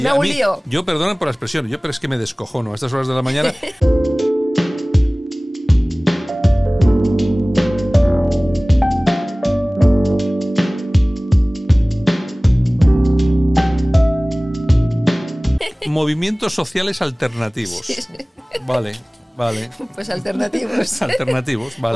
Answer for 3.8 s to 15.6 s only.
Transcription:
3.80 upright bass D2, tine electric piano C4 D4 F4, felt piano C5, kick, shaker
3.85 tine electric piano E4 A4
4.05 shaker
4.19 felt piano A4, closed hi-hat, shaker
4.55 finger snap, snare, shaker
4.78 shaker
4.94 kick, closed hi-hat, shaker
5.31 shaker
5.55 shaker
5.69 upright bass E2, kick, closed hi-hat, shaker
5.91 shaker
6.06 finger snap, snare, shaker
6.28 tine electric piano D5 F5, shaker
6.44 upright bass F#1, tine electric piano D5, kick, closed hi-hat, shaker
6.66 tine electric piano A4 C5
6.79 upright bass G1, tine electric piano G3 A#3, kick, shaker
6.83 tine electric piano D4 F4
6.87 tine electric piano A4
7.04 shaker
7.19 closed hi-hat, shaker
7.55 felt piano C5, finger snap, snare, shaker
7.78 shaker
7.94 upright bass F1, felt piano D5, kick, closed hi-hat, shaker
8.31 shaker
8.55 shaker
8.69 upright bass F1, kick, closed hi-hat, shaker
8.82 felt piano G5
8.91 shaker
9.07 felt piano F5, finger snap, snare, shaker
9.28 shaker
9.43 upright bass G1, felt piano D5, closed hi-hat, shaker
9.77 tine electric piano G3 B3, felt piano D5
9.81 upright bass G1, tine electric piano D4 F4 A4, kick, shaker
10.05 shaker
10.19 closed hi-hat, shaker
10.41 shaker
10.56 finger snap, snare, shaker
10.78 shaker
10.95 kick, closed hi-hat, shaker
11.16 shaker
11.32 kick, shaker
11.55 shaker
11.69 upright bass A1, kick, closed hi-hat, shaker
11.91 shaker
12.07 finger snap, snare, shaker
12.28 shaker
12.44 upright bass B1, kick, closed hi-hat, shaker
12.66 shaker
12.79 upright bass C2, tine electric piano E3 A#3, kick, shaker
12.83 tine electric piano C4 D4
12.87 tine electric piano G4
13.05 shaker
13.19 closed hi-hat, shaker
13.55 felt piano G5, finger snap, snare, shaker
13.78 shaker
13.94 upright bass A#1, felt piano E5, kick, closed hi-hat, shaker
14.31 shaker
14.55 shaker
14.69 upright bass A#1, kick, closed hi-hat, shaker
14.91 shaker
15.07 finger snap, snare, shaker
15.28 shaker
15.44 upright bass C2, closed hi-hat, shaker

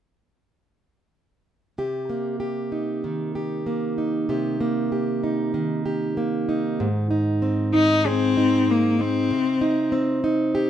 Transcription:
1.78 steel-string acoustic guitar C3 G4
2.10 steel-string acoustic guitar A#3
2.40 steel-string acoustic guitar G4
2.72 steel-string acoustic guitar D#4
3.04 steel-string acoustic guitar D#3
3.35 steel-string acoustic guitar G4
3.66 steel-string acoustic guitar A#3
3.98 steel-string acoustic guitar D#4
4.29 steel-string acoustic guitar C3 G4
4.61 steel-string acoustic guitar A#3
4.92 steel-string acoustic guitar G4
5.24 steel-string acoustic guitar D#4
5.54 steel-string acoustic guitar D#3
5.86 steel-string acoustic guitar G4
6.17 steel-string acoustic guitar A#3
6.49 steel-string acoustic guitar D#4
6.80 steel-string acoustic guitar G#2
7.11 steel-string acoustic guitar D#4
7.42 steel-string acoustic guitar C4
7.74 steel-string acoustic guitar D#4, cello D#4
8.05 cello C4, steel-string acoustic guitar G#4
8.37 steel-string acoustic guitar D#4
8.68 cello A#3, steel-string acoustic guitar C4
8.99 cello C4, steel-string acoustic guitar D#4
9.31 steel-string acoustic guitar C3
9.61 steel-string acoustic guitar D#4
9.92 steel-string acoustic guitar C4
10.24 steel-string acoustic guitar D#4
10.55 steel-string acoustic guitar G4

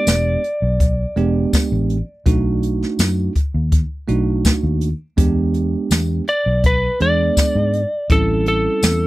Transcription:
Already playing: tine electric piano G#3 B3 D4 G4, lead electric guitar D5
0.07 fingered electric bass E1, snare, closed hi-hat, tambourine
0.44 closed hi-hat
0.62 fingered electric bass B1
0.80 kick, closed hi-hat
1.16 fingered electric bass E1, tine electric piano G#3 B3 D4 G4, closed hi-hat
1.53 kick, snare, closed hi-hat, tambourine
1.72 fingered electric bass A1
1.90 closed hi-hat
2.26 fingered electric bass B1, tine electric piano A3 D4 D#4 F#4, kick, closed hi-hat
2.63 closed hi-hat
2.83 snare
2.99 fingered electric bass F#2, snare, closed hi-hat, tambourine
3.35 kick, closed hi-hat
3.54 fingered electric bass D#2
3.72 kick, closed hi-hat
4.08 fingered electric bass B1, tine electric piano A3 D4 D#4 F#4, closed hi-hat
4.45 kick, snare, closed hi-hat, tambourine
4.63 fingered electric bass D#2
4.81 closed hi-hat
5.17 fingered electric bass E2, tine electric piano G#3 B3 D4 G4, kick, closed hi-hat
5.54 closed hi-hat
5.91 fingered electric bass E2, snare, closed hi-hat, tambourine
6.27 lead electric guitar D5, closed hi-hat
6.46 fingered electric bass B1
6.64 lead electric guitar B4, kick, closed hi-hat
7.00 fingered electric bass E2, tine electric piano G#3 B3 D4 G#4, lead electric guitar D5, closed hi-hat
7.37 kick, snare, closed hi-hat, tambourine
7.55 fingered electric bass G#2
7.73 closed hi-hat
8.10 fingered electric bass A1, tine electric piano G3 C4 C#4 E4, lead electric guitar A4, kick, closed hi-hat
8.46 lead electric guitar A4, closed hi-hat
8.83 fingered electric bass E2, snare, closed hi-hat, tambourine

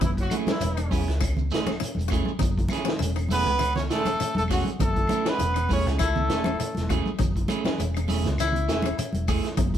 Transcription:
0.01 fingered electric bass F#1, guzheng D#4, trumpet E4, kick, closed hi-hat, low conga, shekere
0.06 tenor saxophone E3
0.17 tenor saxophone F#3, trumpet F#4, kick, closed hi-hat, shekere
0.30 clean electric guitar A3 C#4 E4 G#4, closed hi-hat, high conga, claves, shekere
0.47 tenor saxophone E3, guzheng C#4, trumpet E4, snare, high conga, shekere
0.60 fingered electric bass E1, guzheng E4, closed hi-hat, high conga, shekere
0.77 guzheng D#4, closed hi-hat, claves, shekere
0.91 clean electric guitar C#4 E4 G#4, kick, open hi-hat, high conga, shekere
1.08 fingered electric bass C#2, snare, closed hi-hat, shekere
1.20 guzheng E4, kick, closed hi-hat, claves, shekere
1.37 low conga, shekere
1.51 fingered electric bass E1, clean electric guitar A3 C#4 E4 G#4, snare, closed hi-hat, shekere
1.67 guzheng C#4, snare, high conga, claves, shekere
1.80 guzheng E4, muted fingered electric bass stroke, closed hi-hat, shekere
1.95 fingered electric bass E1, high conga, shekere
2.01 closed hi-hat
2.08 clean electric guitar A3 C#4 E4 G#4, guzheng F#4, kick, claves, shekere
2.14 closed hi-hat
2.25 high conga, shekere
2.39 fingered electric bass F#1, guzheng D#4, kick, closed hi-hat, low conga, shekere
2.58 kick, closed hi-hat, shekere
2.68 clean electric guitar C#4 E4 G#4, muted clean electric guitar stroke, high conga, claves, shekere
2.73 snare, closed hi-hat
2.85 guzheng C#4, snare, shekere
2.99 fingered electric bass E1, guzheng E4, closed hi-hat, high conga, shekere
3.16 guzheng D#4, closed hi-hat, claves, shekere
3.29 clean electric guitar A3 C#4 E4 G#4, tenor saxophone B3, open hi-hat, high conga, shekere
3.33 trumpet B4
3.46 fingered electric bass C#2, closed hi-hat, low conga, shekere
3.59 guzheng E4, closed hi-hat, claves, shekere
3.76 tenor saxophone C#4, trumpet C#5, snare, closed hi-hat, low conga, shekere
3.90 fingered electric bass E1, clean electric guitar A3 C#4 E4 G#4, tenor saxophone A3, trumpet A4, snare, closed hi-hat, shekere
4.05 guzheng C#4, closed hi-hat, high conga, claves, shekere
4.20 guzheng E4, muted fingered electric bass stroke, closed hi-hat, shekere
4.35 fingered electric bass E1, tenor saxophone A3, trumpet A4, closed hi-hat, high conga, shekere
4.48 tenor saxophone F#3, clean electric guitar A3 C#4 G#4, guzheng F#4, trumpet F#4, muted clean electric guitar stroke, kick, open hi-hat, claves
4.52 shekere
4.65 closed hi-hat, high conga
4.69 shekere
4.79 fingered electric bass F#1, tenor saxophone A3, guzheng D#4, trumpet A4, kick, closed hi-hat, low conga, shekere
4.96 kick, closed hi-hat, shekere
5.08 clean electric guitar A3 C#4 E4, closed hi-hat, high conga, claves
5.12 shekere
5.25 tenor saxophone B3, guzheng C#4, clean electric guitar C#4 E4 G#4, snare, shekere
5.29 trumpet B4
5.39 fingered electric bass E1, guzheng E4, closed hi-hat, high conga, shekere
5.54 guzheng D#4, closed hi-hat, claves, shekere
5.69 clean electric guitar A3 C#4 E4 G#4, tenor saxophone C#4, kick, open hi-hat, high conga, shekere
5.73 trumpet C#5
5.86 fingered electric bass C#2, clean electric guitar C#4 E4 G#4, snare, closed hi-hat, shekere
5.99 guzheng E4, kick, closed hi-hat, claves, shekere
6.04 tenor saxophone A3, trumpet A4
6.16 low conga, shekere
6.30 fingered electric bass E1, clean electric guitar A3 C#4 E4 G#4, snare, closed hi-hat, shekere
6.44 guzheng C#4, high conga, claves, shekere
6.60 guzheng E4, muted fingered electric bass stroke, closed hi-hat, shekere
6.75 fingered electric bass E1, snare, closed hi-hat, high conga, shekere
6.89 clean electric guitar A3 C#4 E4 G#4, guzheng F#4, kick, closed hi-hat, claves, shekere
7.06 muted fingered electric bass stroke, high conga, shekere
7.19 fingered electric bass F#1, guzheng D#4, kick, closed hi-hat, low conga, shekere
7.36 kick, closed hi-hat, shekere
7.48 clean electric guitar A3 C#4 E4 G#4, closed hi-hat, high conga, claves, shekere
7.65 guzheng C#4, clean electric guitar C#4 E4 G#4, snare, high conga, shekere
7.78 fingered electric bass E1, guzheng E4, closed hi-hat, high conga, shekere
7.94 guzheng D#4, closed hi-hat, claves, shekere
8.08 clean electric guitar A3 C#4 E4 G#4, open hi-hat, high conga, shekere
8.24 fingered electric bass C#2, snare, closed hi-hat, low conga, shekere
8.38 guzheng E4, snare, closed hi-hat, claves, shekere
8.53 closed hi-hat, low conga, shekere
8.68 fingered electric bass E1, clean electric guitar A3 C#4 E4 G#4, snare, closed hi-hat, shekere
8.82 guzheng C#4, closed hi-hat, high conga, claves, shekere
8.98 guzheng E4, muted fingered electric bass stroke, closed hi-hat, shekere
9.13 fingered electric bass E1, closed hi-hat, high conga, shekere
9.28 clean electric guitar A3 E4 G#4, guzheng G#4, muted clean electric guitar stroke, kick, open hi-hat, claves, shekere
9.44 muted fingered electric bass stroke, snare, closed hi-hat, shekere
9.57 fingered electric bass F#1, guzheng D#4, kick, closed hi-hat, low conga, shekere
9.74 kick, closed hi-hat

